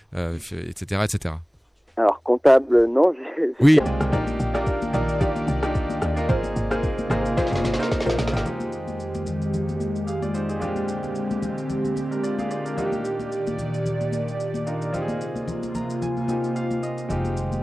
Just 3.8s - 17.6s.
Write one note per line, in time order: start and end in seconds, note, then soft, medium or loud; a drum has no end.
3.80 4.11 D3 medium
3.80 4.09 G#3 medium
3.80 4.15 G#3 medium
3.80 4.11 C4 medium
3.80 4.15 C4 medium
3.80 4.01 D4 medium
3.80 3.86 F4 medium
3.80 4.13 G4 loud
3.80 4.15 G#4 medium
3.80 4.01 A#4 loud
3.80 4.15 C5 medium
3.80 3.86 D5 medium
3.80 4.15 F5 medium
3.80 6.25 G5 medium
3.86 4.00 C2 medium
3.86 4.00 F4 medium
3.86 4.00 D5 medium
3.86 4.11 G#5 medium
3.86 shaker medium
4.01 4.12 C2 medium
4.01 4.11 D4 medium
4.01 4.26 A#4 medium
4.01 cross-stick loud
4.01 shaker medium
4.12 4.39 A#1 loud
4.12 6.27 D#3 medium
4.12 4.46 A#3 medium
4.12 4.46 D4 medium
4.12 4.24 D#4 loud
4.12 4.46 D#4 medium
4.12 4.46 F4 medium
4.12 4.24 G4 medium
4.12 4.46 G4 loud
4.12 4.24 D5 loud
4.12 6.27 D5 medium
4.12 kick loud
4.12 low conga medium
4.12 shaker medium
4.27 high conga medium
4.27 shaker medium
4.40 4.91 A#1 loud
4.40 shaker medium
4.54 4.86 A#3 medium
4.54 4.86 D4 medium
4.54 4.91 D#4 medium
4.54 4.87 D#4 medium
4.54 4.87 F4 medium
4.54 4.91 G4 medium
4.54 4.87 A#4 loud
4.54 4.91 D5 medium
4.54 cross-stick medium
4.54 high conga medium
4.54 shaker soft
4.67 kick medium
4.67 shaker medium
4.82 high conga medium
4.82 shaker medium
4.93 5.45 A#1 loud
4.93 5.16 A#3 medium
4.93 5.16 D4 medium
4.93 5.19 D#4 medium
4.93 5.16 D#4 medium
4.93 5.16 F4 medium
4.93 5.19 G4 medium
4.93 5.16 A#4 loud
4.93 5.19 D5 medium
4.93 low conga medium
4.93 shaker loud
5.09 shaker medium
5.20 5.54 A#3 medium
5.20 5.54 D4 medium
5.20 5.32 D#4 medium
5.20 5.54 D#4 medium
5.20 5.54 F4 medium
5.20 5.32 G4 medium
5.20 5.54 G4 loud
5.20 5.32 D5 loud
5.20 kick loud
5.20 low conga medium
5.20 shaker medium
5.36 high conga medium
5.36 shaker medium
5.47 6.00 C2 loud
5.47 high conga medium
5.47 shaker medium
5.62 6.05 A#3 medium
5.62 6.05 D4 medium
5.62 5.72 D#4 medium
5.62 6.05 D#4 medium
5.62 6.05 F4 medium
5.62 5.72 G4 medium
5.62 6.05 G4 loud
5.62 5.72 D5 medium
5.62 cross-stick loud
5.62 shaker medium
5.75 kick loud
5.75 shaker medium
5.90 high conga medium
5.90 shaker medium
6.02 6.28 D#2 medium
6.02 cross-stick medium
6.02 shaker loud
6.16 6.26 A#3 medium
6.16 6.27 D4 medium
6.16 6.27 D#4 medium
6.16 6.27 F4 medium
6.16 6.27 A#4 loud
6.16 shaker medium
6.29 6.55 G#1 loud
6.29 8.43 C3 medium
6.29 6.62 A#3 medium
6.29 8.43 A#3 medium
6.29 6.62 C4 medium
6.29 6.62 D#4 medium
6.29 6.40 F4 loud
6.29 8.43 F4 medium
6.29 6.62 F4 medium
6.29 6.63 G#4 loud
6.29 6.40 A#4 medium
6.29 6.40 C5 loud
6.29 kick loud
6.29 low conga medium
6.29 shaker medium
6.44 high conga medium
6.44 shaker medium
6.56 7.08 G#1 loud
6.56 shaker medium
6.71 7.03 A#3 medium
6.71 7.03 C4 medium
6.71 7.03 D#4 medium
6.71 7.07 F4 medium
6.71 7.03 F4 medium
6.71 7.03 G#4 medium
6.71 7.07 A#4 medium
6.71 7.08 C5 medium
6.71 cross-stick loud
6.71 high conga medium
6.71 shaker soft
6.83 kick medium
6.83 shaker medium
6.98 high conga medium
6.98 shaker medium
7.10 7.36 G#1 loud
7.10 7.32 A#3 medium
7.10 7.32 C4 medium
7.10 7.32 D#4 medium
7.10 7.35 F4 medium
7.10 7.33 F4 medium
7.10 7.33 G#4 loud
7.10 7.35 A#4 medium
7.10 7.35 C5 medium
7.10 cross-stick loud
7.10 low conga medium
7.10 shaker loud
7.26 shaker medium
7.37 7.70 A#3 medium
7.37 7.70 C4 medium
7.37 7.70 D#4 medium
7.37 7.48 F4 medium
7.37 7.70 F4 medium
7.37 7.70 G#4 medium
7.37 7.48 A#4 medium
7.37 7.48 C5 loud
7.37 kick loud
7.37 snare medium
7.37 low conga medium
7.37 shaker medium
7.47 snare medium
7.52 7.64 F1 loud
7.52 snare medium
7.52 high conga medium
7.52 shaker medium
7.64 7.79 G#1 medium
7.64 snare medium
7.64 high conga medium
7.64 shaker loud
7.74 snare medium
7.78 8.21 A#3 medium
7.78 8.21 C4 medium
7.78 8.21 D#4 medium
7.78 7.88 F4 medium
7.78 8.21 F4 medium
7.78 7.88 A#4 medium
7.78 8.22 A#4 medium
7.78 7.88 C5 medium
7.78 shaker medium
7.83 snare medium
7.91 kick loud
7.91 snare medium
7.91 shaker medium
8.00 snare medium
8.06 8.18 A#1 medium
8.06 8.15 F4 medium
8.06 8.15 A#4 medium
8.06 8.15 C5 medium
8.06 snare loud
8.06 high conga medium
8.06 shaker medium
8.18 8.33 A#1 medium
8.18 snare medium
8.18 shaker medium
8.27 snare loud
8.32 8.45 G#1 loud
8.32 8.42 A#3 medium
8.32 8.43 C4 medium
8.32 8.43 D#4 medium
8.32 8.43 F4 medium
8.32 8.43 G4 medium
8.32 shaker medium
8.37 snare medium
8.44 10.60 F2 medium
8.44 10.60 D#3 medium
8.44 10.57 G#3 medium
8.44 12.74 G#3 medium
8.44 10.04 C4 medium
8.44 10.04 D#4 medium
8.44 10.05 F4 medium
8.44 14.90 G4 medium
8.44 10.05 G4 medium
8.44 low conga medium
8.44 shaker medium
8.60 high conga medium
8.60 shaker soft
8.72 shaker medium
8.87 high conga medium
8.87 shaker soft
9.00 shaker medium
9.14 high conga medium
9.14 shaker medium
9.26 high conga soft
9.26 low conga medium
9.26 shaker medium
9.42 shaker medium
9.53 low conga medium
9.53 shaker medium
9.69 high conga medium
9.69 shaker soft
9.80 high conga medium
9.80 shaker medium
9.96 shaker soft
10.07 10.22 G#4 medium
10.07 10.21 F5 medium
10.07 shaker medium
10.22 10.34 F4 medium
10.22 10.34 D5 medium
10.22 high conga medium
10.22 shaker medium
10.34 10.49 D#4 medium
10.34 10.48 C5 medium
10.34 shaker medium
10.49 10.59 C4 soft
10.49 10.75 G#4 medium
10.49 shaker medium
10.60 12.73 A#2 medium
10.60 12.76 D3 medium
10.60 12.73 G#3 medium
10.60 12.73 C4 medium
10.60 12.76 C4 medium
10.60 11.94 D4 medium
10.60 11.94 F4 medium
10.60 11.94 G4 medium
10.60 low conga medium
10.60 shaker medium
10.76 high conga medium
10.76 shaker soft
10.88 shaker medium
11.03 high conga medium
11.03 shaker soft
11.15 shaker medium
11.31 high conga medium
11.31 shaker medium
11.42 high conga soft
11.42 low conga medium
11.42 shaker medium
11.58 shaker medium
11.69 low conga medium
11.69 shaker medium
11.85 high conga medium
11.85 shaker soft
11.96 high conga medium
11.96 shaker medium
12.11 12.23 D4 soft
12.11 12.23 A#4 medium
12.11 shaker soft
12.23 12.38 F4 medium
12.23 12.38 D5 medium
12.23 shaker medium
12.38 12.50 G#4 medium
12.38 12.50 F5 medium
12.38 high conga medium
12.38 shaker medium
12.51 12.65 F4 medium
12.51 12.65 D5 medium
12.51 shaker medium
12.66 12.76 D4 soft
12.66 12.91 A#4 medium
12.66 shaker medium
12.76 14.92 A#2 medium
12.76 14.92 D#3 medium
12.76 14.62 A#3 medium
12.76 14.63 D4 medium
12.76 14.63 D#4 medium
12.76 14.64 F4 medium
12.76 12.86 F#4 medium
12.76 14.92 D5 medium
12.76 low conga medium
12.76 shaker medium
12.86 14.67 G4 medium
12.92 high conga medium
12.92 shaker medium
13.05 shaker medium
13.19 high conga medium
13.19 shaker soft
13.32 shaker medium
13.47 high conga medium
13.47 shaker medium
13.58 high conga soft
13.58 low conga medium
13.58 shaker medium
13.74 shaker medium
13.86 low conga medium
13.86 shaker medium
14.01 high conga medium
14.01 shaker soft
14.12 high conga medium
14.12 shaker medium
14.28 shaker soft
14.40 shaker medium
14.54 high conga medium
14.54 shaker medium
14.66 14.91 A#3 medium
14.66 14.94 D4 medium
14.66 14.92 D#4 medium
14.66 14.93 F4 soft
14.66 14.94 A#4 medium
14.66 shaker medium
14.82 shaker medium
14.92 17.08 C3 medium
14.92 16.26 A#3 medium
14.92 17.08 A#3 medium
14.92 16.26 C4 medium
14.92 16.26 D#4 medium
14.92 17.08 F4 medium
14.92 16.27 F4 medium
14.92 15.02 G4 medium
14.92 low conga medium
14.92 shaker medium
15.02 16.30 G#4 medium
15.08 high conga medium
15.08 shaker soft
15.21 shaker medium
15.36 high conga medium
15.36 shaker soft
15.48 low conga medium
15.48 shaker medium
15.63 high conga medium
15.63 shaker soft
15.75 16.00 A#5 medium
15.75 high conga soft
15.75 low conga medium
15.75 shaker medium
15.90 shaker medium
16.02 16.27 G#5 medium
16.02 low conga medium
16.02 shaker medium
16.17 high conga medium
16.17 shaker soft
16.28 17.10 A#3 medium
16.28 17.08 C4 medium
16.28 17.08 D#4 medium
16.28 17.09 F4 medium
16.28 17.10 G4 medium
16.28 16.54 G#5 medium
16.28 high conga medium
16.28 shaker medium
16.44 shaker soft
16.56 16.81 F5 medium
16.56 shaker medium
16.71 high conga medium
16.71 shaker medium
16.83 17.08 D#5 medium
16.83 shaker medium
16.98 shaker medium
17.09 17.63 F1 medium
17.09 17.63 D#3 medium
17.09 17.63 G#3 medium
17.09 17.63 C4 medium
17.09 17.63 D#4 medium
17.09 17.63 F4 medium
17.09 17.63 G4 medium
17.09 low conga medium
17.09 shaker medium
17.25 high conga medium
17.25 shaker soft
17.37 shaker medium
17.52 high conga medium
17.52 shaker soft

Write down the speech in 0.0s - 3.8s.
euh, f- etc., etc. Alors comptable, non, j'ai Oui.